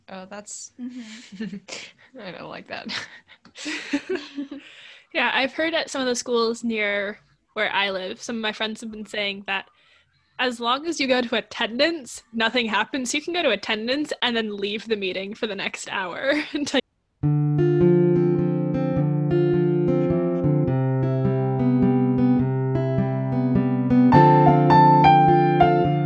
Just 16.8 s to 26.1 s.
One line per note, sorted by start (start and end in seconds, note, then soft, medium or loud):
17.23 18.93 D3 medium
17.59 18.93 F4 soft
17.81 18.37 F3 soft
18.16 18.74 C4 soft
18.39 19.52 F3 medium
18.74 18.99 C4 soft
18.96 20.10 D3 medium
19.31 20.66 F4 soft
19.53 20.68 F3 soft
19.88 21.59 C4 soft
20.10 20.43 E3 medium
20.44 20.67 D3 soft
20.68 22.38 C3 medium
21.03 22.38 E4 soft
21.25 21.81 G3 medium
21.59 22.17 B3 soft
21.82 22.37 G3 medium
22.18 22.38 B3 soft
22.39 24.12 C3 medium
22.75 24.10 E4 medium
22.98 23.54 G3 medium
23.32 23.89 B3 soft
23.55 24.09 G3 medium
23.90 24.10 B3 soft
24.12 25.82 D3 medium
24.12 24.70 F3 medium
24.12 24.48 C4 medium
24.12 25.27 F4 medium
24.12 24.47 A5 medium
24.16 25.61 A4 medium
24.46 25.04 C4 soft
24.46 24.70 F5 medium
24.70 26.06 F3 medium
24.70 25.05 A5 medium
25.04 25.88 C4 soft
25.04 25.63 G5 medium
25.28 25.82 F4 medium
25.60 25.82 A4 medium
25.60 26.06 F5 medium
25.85 26.06 D3 medium